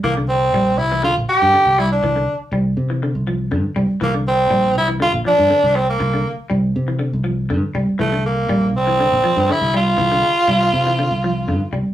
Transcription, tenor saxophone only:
\new Staff \with { instrumentName = "Tenor saxophone" } { \time 4/4 \key c \mixolydian \tempo 4 = 120 bes8 c'4 e'8 f'8 g'4 e'16 d'16~ | d'8. r2. r16 | bes8 c'4 e'8 f'8 d'4 c'16 bes16~ | bes8. r2. r16 |
a8 bes4 c'4. e'8 f'8~ | f'2.~ f'8 r8 | }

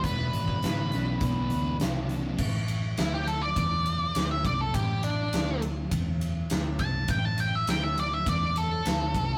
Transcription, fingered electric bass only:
\new Staff \with { instrumentName = "Fingered electric bass" } { \clef bass \time 4/4 \key a \minor \tempo 4 = 102 e,,8 gis,,8 gis,,8 b,,8 b,,8 d,8 c,4 | a,,4 d,4 e,4 d,8 c,8 | a,,4 d,4 e,4 d,8 c,8 | a,,4 d,4 e,4 d,8 c,8 | }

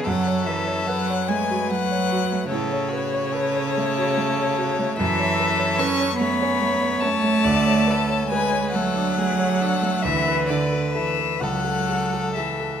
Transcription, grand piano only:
\new Staff \with { instrumentName = "Grand piano" } { \time 6/8 \key fis \minor \tempo 4. = 48 fis,16 cis''16 b'16 cis''16 b'16 cis''16 a16 fis'16 a16 cis''16 fis'16 a16 | a,16 cis''16 b'16 cis''16 b'16 cis''16 a16 fis'16 a16 cis''16 fis'16 a16 | \key a \major fis,16 cis''16 b'16 cis''16 b'16 cis''16 a16 cis'16 a16 cis''16 cis'16 a16 | d,16 cis''16 b'16 cis''16 b'16 cis''16 a16 d'16 a16 cis''16 d'16 a16 |
d,16 b'16 a'16 b'16 a'16 b'16 cis,16 a'16 gis'16 a'16 gis'16 a'16 | }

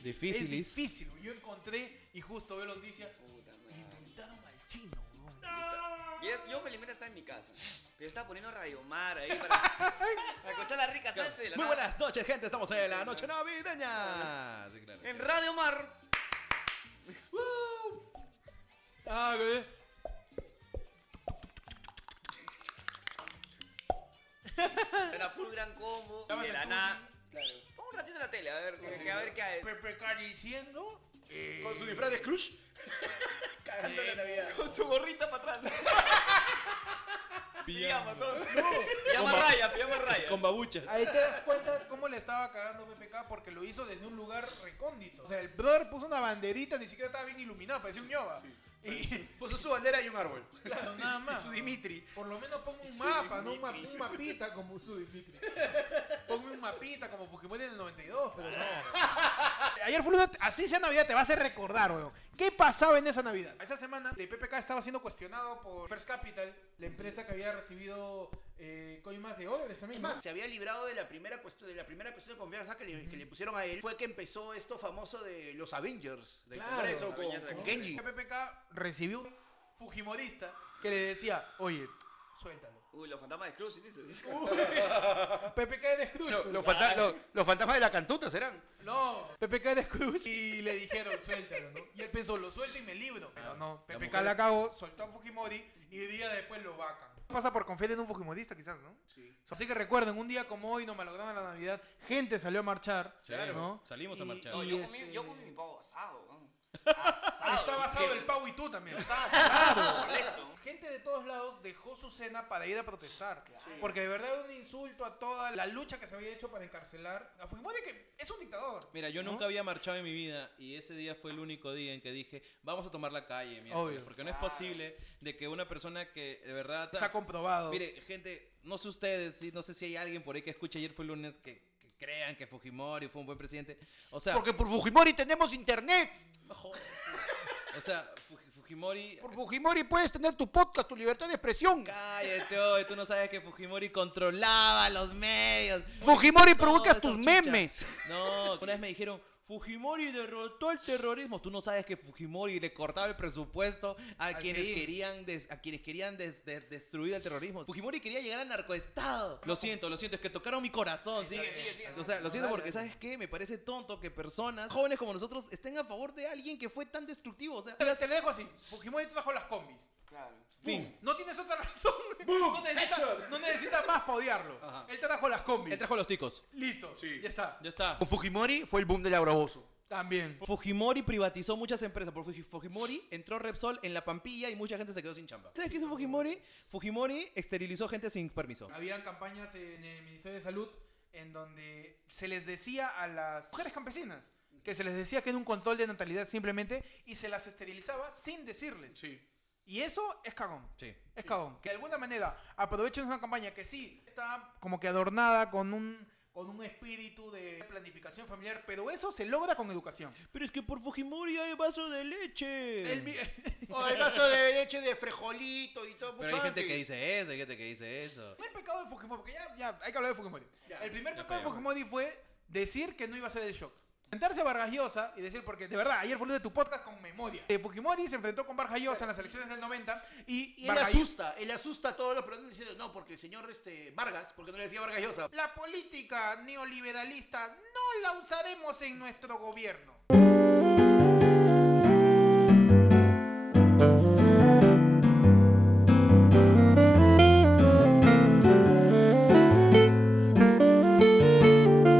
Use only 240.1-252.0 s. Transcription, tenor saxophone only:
\new Staff \with { instrumentName = "Tenor saxophone" } { \time 4/4 \key g \dorian \tempo 4 = 141 d'4 f'4 g'4 f'4 | g'4. r2 r8 | r8 d8 f8 a8 b8 g8 r4 | r2 r8 g8 bes8 d'8 |
e'8 f'8 d'8 des'8 c'8 bes8 a8 g8 | fis8 a8 c'8 e'8 fis'8 a'8 r4 | bes8 d'8 f'8 a'8 bes'8 a'8 g'8 f'8 | }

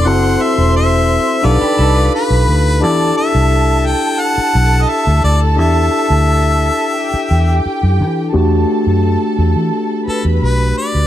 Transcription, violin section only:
\new Staff \with { instrumentName = "Violin section" } { \time 4/4 \key e \minor \tempo 4 = 87 <c'' c'''>2 <b' b''>2 | <a' a''>1~ | <a' a''>2 <g' g''>2 | <a' a''>2~ <a' a''>8 <b' b''>4. | }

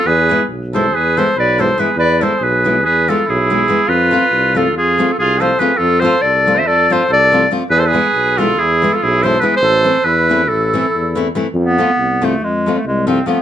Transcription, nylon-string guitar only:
\new Staff \with { instrumentName = "Nylon-string guitar" } { \time 9/8 \key f \lydian \tempo 4. = 94 r8 <e gis b e'>8 r8 <e gis b e'>8 r8 <e gis b e'>8 r8 <e gis b e'>8 <e gis b e'>8 | r8 <e gis b e'>8 r8 <e gis b e'>8 r8 <e gis b e'>8 r8 <e gis b e'>8 <e gis b e'>8 | r8 <f a c' f'>8 r8 <f a c' f'>8 r8 <f a c' f'>8 r8 <f a c' f'>8 <f a c' f'>8 | r8 <f a c' f'>8 r8 <f a c' f'>8 r8 <f a c' f'>8 r8 <f a c' f'>8 <f a c' f'>8 |
r8 <e gis b e'>8 r8 <e gis b e'>8 r8 <e gis b e'>8 r8 <e gis b e'>8 <e gis b e'>8 | r8 <e a c' e'>8 r8 <e a c' e'>8 r8 <e a c' e'>8 r8 <e a c' e'>8 <e a c' e'>8 | r8 <f a c' f'>8 r8 <f a c' f'>8 r8 <f a c' f'>8 r8 <f a c' f'>8 <f a c' f'>8 | }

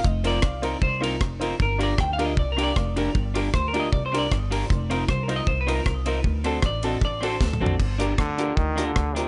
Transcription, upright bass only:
\new Staff \with { instrumentName = "Upright bass" } { \clef bass \time 4/4 \key g \minor \tempo 4 = 155 f,,4 c,4 c,4 f,,4 | g,,4 d,4 c,4 f,,4 | g,,4 d,4 c,4 g,,4 | f,,4 c,4 c,4 c,4 |
d,4 a,,4 a,,4 d,8 bes,,8 | g,,4 d,4 d,4 d,4 | }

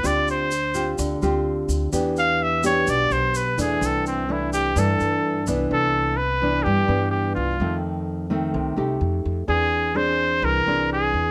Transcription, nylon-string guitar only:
\new Staff \with { instrumentName = "Nylon-string guitar" } { \time 4/4 \key c \major \tempo 4 = 127 << { <c' f' g'>4 r8 <c' f' g'>4 <c' f' g'>4. | <b d' g'>4. <b d' g'>2 <e a d'>8~ | <e a d'>4 <e a d'>4 <e a d'>4. <e b d'>8~ | <e b d'>4 r8 <e b d'>4 <e b d'>4. |
<ees a c'>4. <ees a c'>4 <a ees' g'>4. | <bis d' gis'>4 <bis d' gis'>4. <bis d' gis'>4. | } \\ { d2 d2 | e2 b,2 | c2 g,2 | c2 g,2 |
f,2 c4 r4 | e2 e2 | } >> }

